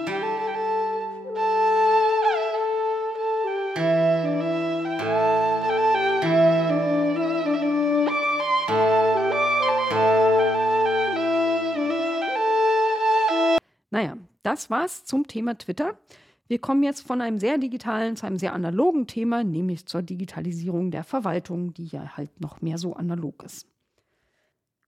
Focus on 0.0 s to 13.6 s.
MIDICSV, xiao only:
0, 0, Header, 1, 2, 480
1, 0, Start_track
1, 0, Tempo, 614125
1, 68, Time_signature, 2, 2, 24, 8
1, 10616, End_track
2, 0, Start_track
2, 0, Title_t, "Xiao"
2, 0, Program_c, 0, 77
2, 0, Note_on_c, 0, 64, 67
2, 73, Note_on_c, 0, 67, 71
2, 85, Note_off_c, 0, 64, 0
2, 172, Note_on_c, 0, 69, 68
2, 184, Note_off_c, 0, 67, 0
2, 300, Note_off_c, 0, 69, 0
2, 306, Note_on_c, 0, 69, 61
2, 408, Note_off_c, 0, 69, 0
2, 423, Note_on_c, 0, 69, 60
2, 765, Note_off_c, 0, 69, 0
2, 973, Note_on_c, 0, 72, 59
2, 1018, Note_on_c, 0, 69, 97
2, 1030, Note_off_c, 0, 72, 0
2, 1956, Note_off_c, 0, 69, 0
2, 1961, Note_on_c, 0, 69, 84
2, 2422, Note_off_c, 0, 69, 0
2, 2448, Note_on_c, 0, 69, 72
2, 2690, Note_on_c, 0, 67, 65
2, 2702, Note_off_c, 0, 69, 0
2, 2943, Note_on_c, 0, 64, 69
2, 2955, Note_off_c, 0, 67, 0
2, 3308, Note_on_c, 0, 62, 68
2, 3320, Note_off_c, 0, 64, 0
2, 3445, Note_on_c, 0, 64, 76
2, 3457, Note_off_c, 0, 62, 0
2, 3923, Note_on_c, 0, 69, 80
2, 3935, Note_off_c, 0, 64, 0
2, 4391, Note_off_c, 0, 69, 0
2, 4396, Note_on_c, 0, 69, 83
2, 4573, Note_off_c, 0, 69, 0
2, 4573, Note_on_c, 0, 69, 50
2, 4637, Note_on_c, 0, 67, 76
2, 4648, Note_off_c, 0, 69, 0
2, 4875, Note_on_c, 0, 64, 88
2, 4887, Note_off_c, 0, 67, 0
2, 5233, Note_on_c, 0, 62, 83
2, 5245, Note_off_c, 0, 64, 0
2, 5296, Note_on_c, 0, 64, 69
2, 5308, Note_off_c, 0, 62, 0
2, 5360, Note_on_c, 0, 62, 84
2, 5371, Note_off_c, 0, 64, 0
2, 5590, Note_off_c, 0, 62, 0
2, 5594, Note_on_c, 0, 64, 78
2, 5810, Note_off_c, 0, 64, 0
2, 5814, Note_on_c, 0, 62, 83
2, 5922, Note_off_c, 0, 62, 0
2, 5932, Note_on_c, 0, 62, 79
2, 6310, Note_on_c, 0, 74, 86
2, 6322, Note_off_c, 0, 62, 0
2, 6581, Note_off_c, 0, 74, 0
2, 6788, Note_on_c, 0, 69, 91
2, 7151, Note_on_c, 0, 67, 82
2, 7163, Note_off_c, 0, 69, 0
2, 7276, Note_on_c, 0, 74, 89
2, 7288, Note_off_c, 0, 67, 0
2, 7456, Note_off_c, 0, 74, 0
2, 7456, Note_on_c, 0, 74, 51
2, 7502, Note_on_c, 0, 72, 81
2, 7514, Note_off_c, 0, 74, 0
2, 7694, Note_off_c, 0, 72, 0
2, 7701, Note_on_c, 0, 72, 65
2, 7755, Note_on_c, 0, 69, 89
2, 7767, Note_off_c, 0, 72, 0
2, 8217, Note_off_c, 0, 69, 0
2, 8222, Note_on_c, 0, 69, 86
2, 8654, Note_on_c, 0, 67, 55
2, 8666, Note_off_c, 0, 69, 0
2, 8704, Note_on_c, 0, 64, 88
2, 8715, Note_off_c, 0, 67, 0
2, 9061, Note_off_c, 0, 64, 0
2, 9066, Note_on_c, 0, 64, 76
2, 9176, Note_off_c, 0, 64, 0
2, 9179, Note_on_c, 0, 62, 74
2, 9299, Note_on_c, 0, 64, 75
2, 9310, Note_off_c, 0, 62, 0
2, 9599, Note_on_c, 0, 72, 55
2, 9610, Note_off_c, 0, 64, 0
2, 9672, Note_on_c, 0, 69, 88
2, 9683, Note_off_c, 0, 72, 0
2, 10131, Note_off_c, 0, 69, 0
2, 10136, Note_on_c, 0, 69, 77
2, 10366, Note_off_c, 0, 69, 0
2, 10394, Note_on_c, 0, 64, 93
2, 10616, Note_off_c, 0, 64, 0
2, 10616, End_track
0, 0, End_of_file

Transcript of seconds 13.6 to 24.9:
Naja, das war's zum Thema Twitter. Wir kommen jetzt von einem sehr digitalen zu einem sehr analogen Thema, nämlich zur Digitalisierung der Verwaltung, die ja halt noch mehr so analog ist.